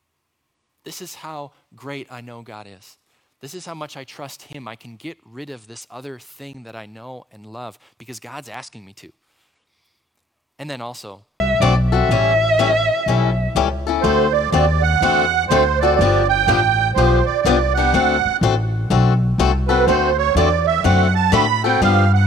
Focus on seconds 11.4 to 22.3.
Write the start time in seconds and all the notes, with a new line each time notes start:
Already playing: C2 E5
11.60 B1 D3 A3 C4 F#4 A4 D5
11.91 C4 F#4 A4 E5
12.09 A1 E3 G3 C#4 E4 A4
12.59 E3 G3 C#4 E4 A4
13.06 B1 E3 G3 C#4 E4 A4
13.55 C#2 E3 G3 C#4 E4 A4
13.87 C#4 E4 A4
14.02 D2 D3 A3 C4 F#4 A4 C5
14.32 D5
14.52 D#2 D3 A3 C4 F#4 A4 D5
14.82 F#5
15.01 E2 D3 A3 C4 F#4 A4
15.49 D2 D3 A3 C4 F#4 A4 C5
15.80 F#4 A4 D5
15.84 C4
15.96 G1 D5
16.01 D3 F3 B3 D4 G4
16.29 G5
16.47 A1 D3 F3 B3 D4 G4
16.95 B1 D3 F3 B3 D4 G4 C5
17.26 D5, muted upright bass stroke
17.42 C2 D3 D5
17.46 F3 B3 D4 G4
17.74 G4 F#5
17.78 B3 D4
17.93 D2 D3 A3 C4 F#4 A4
18.25 muted upright bass stroke
18.41 A1 D3 A3 C4 F#4 A4
18.90 B1 D3 A3 C4 F#4 A4
19.38 C2 D3 A3 C4 F#4 A4
19.68 C4 F#4 A4 B4
19.87 D2 D3 A3 C4 F#4 A4 C5
20.18 C#5
20.35 E2 D3 A3 C4 F#4 A4 D5
20.67 E5
20.84 F#2 D3 A3 C4 F#4 A4 F#5
21.15 A5
21.32 A2 D3 A3 C4 F#4 A4 B5
21.64 C4 F#4 A4 G5
21.81 G2 D3 F3 B3 D4 G4 F5
22.14 F#5